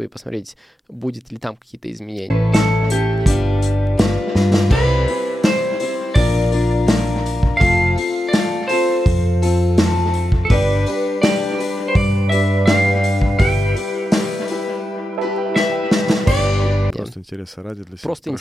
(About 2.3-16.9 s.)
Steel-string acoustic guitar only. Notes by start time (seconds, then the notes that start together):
Already playing: A3 C#4 E4 A4
2.52 A3 C#4 E4 A4
2.91 A3 C#4 E4 A4
3.26 G3 D4 F4 B4
3.97 G3 D4 F4 B4
4.35 D4 F4 B4
4.70 C3 E3 G3 C4 E4
5.09 G3 C4 E4
5.44 G3 C4 E4 C5
5.80 G3 C4 E4 C5
6.15 A#2 F3 A#3 D4 F4 A#4
6.52 A#3 D4 F4 A#4
6.87 A#3 D4 F4 A#4
7.60 F3 A3 C4 F4 A4
7.96 C4 F4 A4
8.33 A3 C4 F4 A4
8.70 C4 F4 A4
9.42 C4 F4 A4
9.77 A3 C4 F4 A4
10.51 G3 D4 G4 B4
10.88 D4 G4 B4
11.23 G3 D4 G4 B4
11.58 D4 G4 B4
12.32 D4 G4 B4
12.67 G3 D4 G4 B4
13.39 G3 E4 G4 B4
13.75 E4 G4 B4
14.12 G3 E4 G4 B4
14.49 E4 G4 B4
15.21 E4 G4 B4
15.56 G3 E4 G4 B4
16.28 G3 D4 G4 B4
16.64 D4 G4 B4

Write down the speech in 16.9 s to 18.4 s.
Просто интереса ради для себя. Просто спрошу.